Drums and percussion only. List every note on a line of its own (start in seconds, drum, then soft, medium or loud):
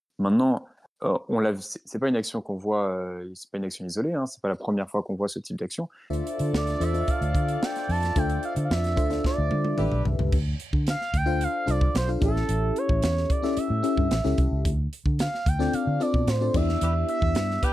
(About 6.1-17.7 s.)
6.13 closed hi-hat medium
6.27 closed hi-hat medium
6.39 closed hi-hat medium
6.54 snare loud
6.67 snare soft
6.67 closed hi-hat soft
6.81 closed hi-hat medium
6.95 closed hi-hat soft
7.08 kick medium
7.08 closed hi-hat medium
7.22 closed hi-hat medium
7.35 kick loud
7.35 closed hi-hat medium
7.48 closed hi-hat medium
7.63 snare loud
7.76 snare soft
7.76 closed hi-hat medium
7.89 open hi-hat medium
8.03 snare soft
8.03 closed hi-hat medium
8.16 kick loud
8.16 closed hi-hat loud
8.30 closed hi-hat medium
8.43 closed hi-hat medium
8.56 closed hi-hat medium
8.71 snare loud
8.84 snare soft
8.84 closed hi-hat soft
8.97 kick loud
8.97 closed hi-hat medium
9.11 snare soft
9.11 closed hi-hat soft
9.24 kick medium
9.24 snare medium
9.51 high tom medium
9.65 high tom medium
9.78 mid tom medium
9.92 mid tom medium
10.05 floor tom loud
10.19 floor tom loud
10.32 kick loud
10.32 crash medium
10.60 closed hi-hat medium
10.73 kick medium
10.87 snare loud
10.87 closed hi-hat medium
11.01 snare soft
11.14 kick loud
11.14 closed hi-hat medium
11.41 closed hi-hat medium
11.68 closed hi-hat medium
11.81 kick medium
11.95 snare loud
11.95 closed hi-hat loud
12.22 kick loud
12.22 closed hi-hat medium
12.36 snare soft
12.49 closed hi-hat loud
12.76 closed hi-hat medium
12.89 kick medium
13.02 snare loud
13.02 closed hi-hat loud
13.17 snare soft
13.30 kick loud
13.30 closed hi-hat medium
13.44 snare soft
13.57 closed hi-hat medium
13.84 closed hi-hat medium
13.97 kick loud
14.11 snare loud
14.11 closed hi-hat loud
14.25 snare soft
14.38 kick loud
14.38 closed hi-hat medium
14.65 kick loud
14.65 closed hi-hat loud
14.93 closed hi-hat medium
15.06 kick medium
15.19 snare loud
15.19 closed hi-hat medium
15.34 snare soft
15.46 kick loud
15.46 closed hi-hat medium
15.61 snare soft
15.73 closed hi-hat medium
16.01 closed hi-hat medium
16.14 kick loud
16.28 snare loud
16.28 closed hi-hat medium
16.54 kick loud
16.54 crash medium
16.69 snare soft
16.81 closed hi-hat loud
17.09 closed hi-hat medium
17.22 kick medium
17.35 snare loud
17.35 closed hi-hat loud
17.51 snare soft
17.63 kick medium
17.63 closed hi-hat medium